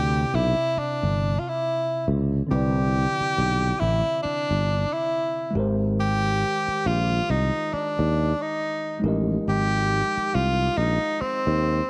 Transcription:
Already playing: D2 C3 C4 E4 G4 B4 D5
0.34 B1 E4
0.77 D4, muted fretless electric bass stroke
1.03 G1
1.39 F4
1.49 E4
2.08 C#2
2.47 D3 C4
2.51 C2 E4 G4 B4
2.55 D5
3.21 muted fretless electric bass stroke
3.38 B1
3.80 A1 E4
4.23 D4, muted fretless electric bass stroke
4.51 G1
4.93 E4
5.51 D#3 G#3
5.55 G#1 G4 A#4
5.59 C5
6.00 G4
6.68 muted fretless electric bass stroke
6.86 A#1 F4
7.30 C2 D#4
7.73 D4, muted fretless electric bass stroke
7.99 D#2
8.42 D#4
9.00 G#3 D#4
9.04 A1 G4 A#4
9.08 D#5
9.48 G#1 G4
10.17 muted fretless electric bass stroke
10.35 C2 F4
10.78 A#1 D#4
11.21 C4, muted fretless electric bass stroke
11.47 D#2

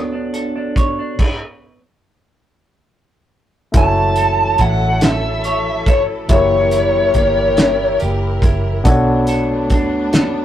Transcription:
Already playing: D2 F#3 B3 D4 F#4 A4 C#5
0.13 D4
0.34 A4, closed hi-hat
0.56 D4
0.76 C#5, kick, closed hi-hat
0.99 D4
1.19 kick, crash
3.72 F#1 E3 F#3 A3 C#4 E4 F#4 A4, kick, closed hi-hat
3.76 A4 C#5 A5
4.16 A4, closed hi-hat
4.58 A1 E4 F#5, kick, closed hi-hat
5.01 A4 E5, snare, closed hi-hat
5.44 C#5, closed hi-hat
5.86 A4 C#5, kick, closed hi-hat
6.28 F#1 F#3 A3 E4 G4 A#4 C#5, kick, closed hi-hat
6.34 A#3 C#5
6.71 E4, closed hi-hat
7.14 G1 A#3, kick, closed hi-hat
7.57 E4, snare, closed hi-hat
8.00 F#1 G4, closed hi-hat
8.42 F#1 E4, kick, closed hi-hat
8.84 B1 A3 B3 D4 F#4, kick, closed hi-hat
8.88 A4 C#5
9.27 A4, closed hi-hat
9.70 D2 D4, kick, closed hi-hat
10.13 A4, snare, closed hi-hat

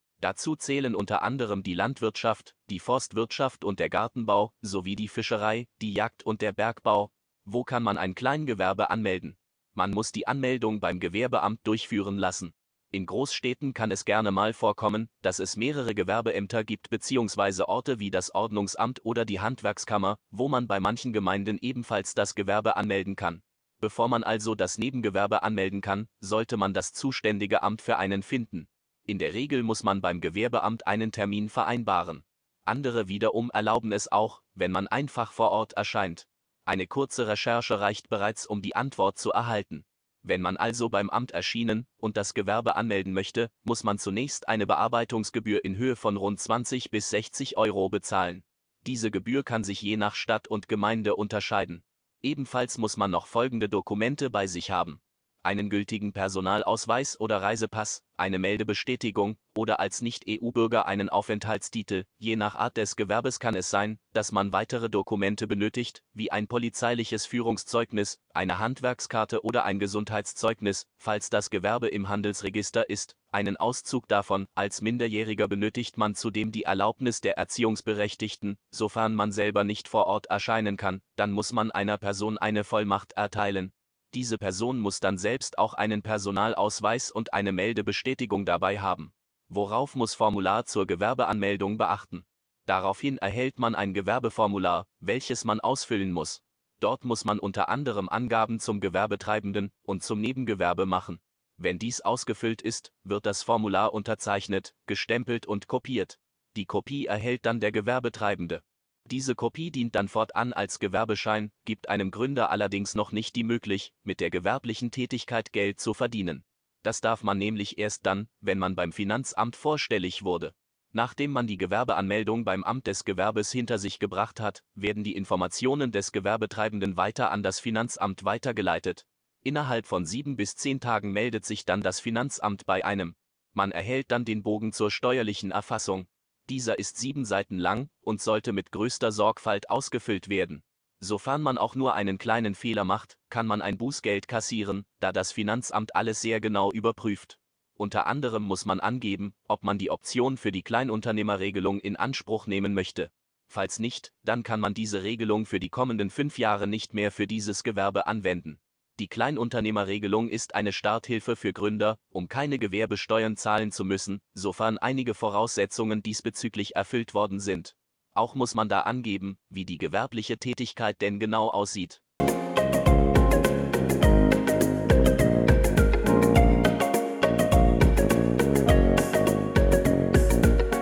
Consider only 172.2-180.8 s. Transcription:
Already playing: F3 C4 C#4 G#4
172.28 F4 A#4, high bongo, shaker
172.57 C2 G#4 C5 D#5, cross-stick, shaker
172.73 A#4 C#5 D#5, low bongo, shaker
172.86 C#2 G#4 C5 F5, kick, low conga, shaker
173.14 F3 C4 C#4 F4 F#4 A#4, kick, cross-stick, low bongo, low conga, shaker
173.31 D#2 F4 G#4 C#5, shaker
173.44 C#2 G#4 C5, cross-stick, high bongo, shaker
173.73 C2 F#4 A#4, cross-stick, high bongo, shaker
173.90 F4 G#4, shaker
174.00 G#1 G#3 C4 D#4 C5 D#5, kick, low conga, shaker
174.05 A#4
174.32 G#4 C5, cross-stick, low bongo, shaker
174.47 G#1 F#4 A#4 D#5, cross-stick, shaker
174.61 D#4 G#4, high bongo, shaker
174.90 C2 F#4 A#4 C5, kick, cross-stick, shaker
175.06 C5 D#5, low bongo, shaker
175.19 A#1 G#4 C5 D#5, low conga, shaker
175.48 F#4 A#4 C5, kick, cross-stick, low bongo, low conga, shaker
175.64 G#1 F4 G#4, shaker
175.77 A#4, kick, cross-stick, high bongo, shaker
175.94 F4 G#4
176.04 A#1 G#3 C#4 F4, cross-stick, high bongo, shaker
176.09 A#4
176.23 F#4 A#4, shaker
176.36 C#5 F5, kick, low conga, shaker
176.65 C5 D#5, cross-stick, low bongo, shaker
176.80 A#4 C#5 F5, cross-stick, shaker
176.94 F4 A#4, high bongo, shaker
177.23 A#1 A#4 C#5 D#5, cross-stick, shaker
177.39 C5 D#5, low bongo, shaker
177.52 A#1 A#4 C#5 F5, kick, low conga, shaker
177.81 F#4 A#4, kick, cross-stick, low bongo, low conga, shaker
177.97 G#1 F4 G#4 C#5, shaker
178.10 A#1 A#4 C#5, cross-stick, high bongo, shaker
178.39 C#2 F#4 A#4, cross-stick, high bongo, shaker
178.56 F4 G#4, shaker
178.66 F#1 A#3 C#4 F#4 A#4 D#5, kick, low conga, shaker
178.71 C#5
178.97 A#4 C#5, cross-stick, open hi-hat, low bongo, shaker
179.13 G#1 F#4 A#4 D#5, cross-stick, shaker
179.27 A#4 C#5, high bongo, shaker
179.56 F#1 F#4 A#4 C#5, kick, cross-stick, shaker
179.72 F#4 A#4 C#5, low bongo, shaker
179.85 F#1 C#4 G#4 D#5, low conga, shaker
180.14 D#4 F#4 C#5, kick, cross-stick, open hi-hat, low bongo, low conga, shaker
180.30 A#1 F#4 A#4, shaker
180.43 A#4, kick, cross-stick, high bongo, shaker
180.60 F#4 A#4
180.71 A#3 C#4 F#4 C#5, cross-stick, shaker

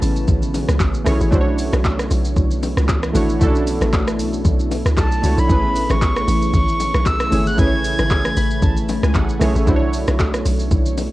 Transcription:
Already playing: C#3 E3 G#3 A3 B3 C#4 E4 F#4 G#4 B4 C#5 A5
0.02 A1, open hi-hat, shaker
0.16 shaker
0.28 A1, kick, low conga, shaker
0.42 shaker
0.54 open hi-hat, low bongo, shaker
0.68 C#2, cross-stick, shaker
0.80 A1, kick, clap, high bongo, shaker
0.94 shaker
1.04 B1 A3 C#4 E4 G#4 C#5, cross-stick, open hi-hat, low conga, shaker
1.21 A1, shaker
1.31 B1 E3 A3 B3 D4 E4 F#4 C5 C#5, kick, low conga, shaker
1.41 C#5
1.58 open hi-hat, shaker
1.73 B1, cross-stick, low bongo, shaker
1.85 kick, clap, high bongo, shaker
1.99 cross-stick, shaker
2.11 B1, open hi-hat, shaker
2.25 shaker
2.36 B1, kick, low conga, shaker
2.51 shaker
2.63 open hi-hat, low bongo, shaker
2.77 C#2, cross-stick, shaker
2.89 kick, clap, high bongo, shaker
3.03 cross-stick, shaker
3.13 A1 A3 D4 E4 F#4 C#5, open hi-hat, low conga, shaker
3.29 shaker
3.39 B1 A3 C#4 D4 E4 F#4 A4, kick, low conga, shaker
3.46 D4
3.55 shaker
3.67 open hi-hat, shaker
3.81 A1, cross-stick, low bongo, shaker
3.93 kick, clap, high bongo, shaker
4.08 cross-stick, shaker
4.19 B1, open hi-hat, shaker
4.34 shaker
4.45 B1, kick, low conga, shaker
4.60 shaker
4.72 open hi-hat, low bongo, shaker
4.86 D2, cross-stick, shaker
4.97 B1 A5, kick, clap, high bongo, shaker
5.12 shaker
5.22 C#2 A3 D4 E4 F#4 C#5, open hi-hat, low conga, shaker
5.38 B1 B5, shaker
5.48 A1 C#3 E3 A3 C#4 E4 G#4 B4, kick, low conga, shaker
5.76 open hi-hat, shaker
5.90 A1 C#6, cross-stick, low bongo, shaker
6.02 kick, clap, high bongo, shaker
6.17 cross-stick, shaker
6.28 A1, open hi-hat, shaker
6.42 shaker
6.54 A1 C#6, kick, low conga, shaker
6.68 shaker
6.80 open hi-hat, low bongo, shaker
6.95 B1, cross-stick, shaker
7.06 E6, kick, clap, high bongo, shaker
7.20 cross-stick, shaker
7.31 G#1 A3 C#4 E4 G#4 C#5, open hi-hat, low conga, shaker
7.47 F#6, shaker
7.57 A1 A3 C#4 E4 G#4 B4 C#5 G#6, kick, low conga, shaker
7.67 C#5
7.84 open hi-hat, shaker
7.99 G#1, cross-stick, low bongo, shaker
8.10 kick, clap, high bongo, shaker
8.25 cross-stick, shaker
8.37 A1 B5, open hi-hat, shaker
8.51 shaker
8.62 A1 A5, kick, low conga, shaker
8.77 shaker
8.89 open hi-hat, low bongo, shaker
9.03 C#2 G#5, cross-stick, shaker
9.15 A1 F#5, kick, clap, high bongo, shaker
9.29 shaker
9.39 B1 A3 C#4 E4 G#4 C#5 E5, cross-stick, open hi-hat, low conga, shaker
9.55 A1, shaker
9.66 B1 A3 B3 D4 E4 F#4 C5, kick, low conga, shaker
9.76 C#5
9.93 open hi-hat, shaker
10.08 B1, cross-stick, low bongo, shaker
10.19 kick, clap, high bongo, shaker
10.34 cross-stick, shaker
10.45 B1, open hi-hat, shaker
10.60 shaker
10.71 B1, kick, low conga, shaker
10.86 shaker
10.98 open hi-hat, low bongo, shaker

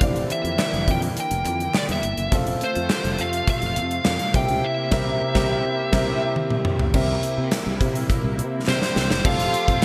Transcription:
Already playing: D3 E3
0.00 F1 A#3 C4 E4 G4 D5, kick, closed hi-hat
0.16 closed hi-hat
0.30 E5, closed hi-hat
0.44 F2, closed hi-hat
0.59 snare, clap
0.73 F1, closed hi-hat
0.88 F2 G5, kick, closed hi-hat
1.02 closed hi-hat
1.17 G5, closed hi-hat
1.31 F1, closed hi-hat
1.45 F2, clap, closed hi-hat
1.60 closed hi-hat
1.74 D5, snare, clap
1.89 E2 E5, closed hi-hat
2.03 G1, closed hi-hat
2.17 F#1, closed hi-hat
2.31 F1 C3 A3 C4 F4 A4 F5, kick, closed hi-hat
2.47 closed hi-hat
2.61 C5, closed hi-hat
2.75 F2, closed hi-hat
2.90 snare, clap
3.04 F1, closed hi-hat
3.18 F2 F5, closed hi-hat
3.33 closed hi-hat
3.48 F5, kick, closed hi-hat
3.62 F1, closed hi-hat
3.76 F2, clap, closed hi-hat
3.91 closed hi-hat
4.05 F2, snare, clap
4.19 closed hi-hat
4.33 C2 C3 A#3 C4 E4 G4 A#4 E5 G5, kick, closed hi-hat
4.49 C#2, closed hi-hat
4.64 E5
4.91 C2 C3 C4 G4 A#4 E5, kick, snare, crash
5.34 C2 C3 C4 G4 A#4 E5, kick, snare
5.92 C2 C3 C4 G4 A#4 E5, kick, snare, crash
6.36 high tom
6.50 mid tom
6.65 mid tom
6.79 floor tom
6.93 C2 C3 A#3 C4 E4 G4 A#4 E5, kick, crash
7.23 closed hi-hat
7.37 C3
7.52 snare, clap, closed hi-hat
7.66 C2
7.80 C3, kick, closed hi-hat
7.95 closed hi-hat
8.10 kick, closed hi-hat
8.24 C2
8.38 C3, closed hi-hat
8.67 C3 C4 C5, snare, clap
8.82 snare
8.96 C2, snare
9.11 F#1, snare
9.24 F1 F3 A3 C4 F4 G4 A4 F5, kick, crash
9.40 closed hi-hat
9.54 closed hi-hat
9.68 F2, kick, closed hi-hat

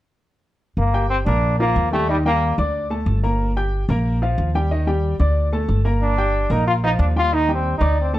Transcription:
0.77 G1 A#3
0.94 G4 G5 G6
1.10 C4
1.25 A#1 A#3 D4 A#4 A#5
1.60 F3 A#3 F4 F5
1.76 D#2
1.92 G3 A3 G4 G5
2.09 D#3 G3 D#4 D#5
2.25 G3 A#3 G4 G5
2.58 D2 D4 D5 D6
2.90 A3 A4 A5
3.06 G1
3.23 A#3 A#4 A#5
3.56 G4 G5 G6
3.89 A#1 A#3 A#4 A#5
4.22 F3 F4 F5
4.38 D#2
4.55 G3 G4 G5
4.71 D#3 D#4 D#5
4.87 G3 G4 G5
5.20 D2 D4 D5 D6
5.53 A3 A4 A5
5.69 G1
5.85 A#3 A#4 A#5
6.02 D4
6.18 G4 G5 G6
6.50 A#1 A#3 D#4 A#4 A#5
6.67 F4
6.84 F3 D#4 F4 F5
6.99 D#2 D4
7.16 G3 F4 G4 G5
7.32 D#3 D#4 D#5
7.48 G3 G4 G5
7.55 C4
7.78 D2 D4 D#4 D5 D6
8.01 C4
8.13 A3 A4 A5

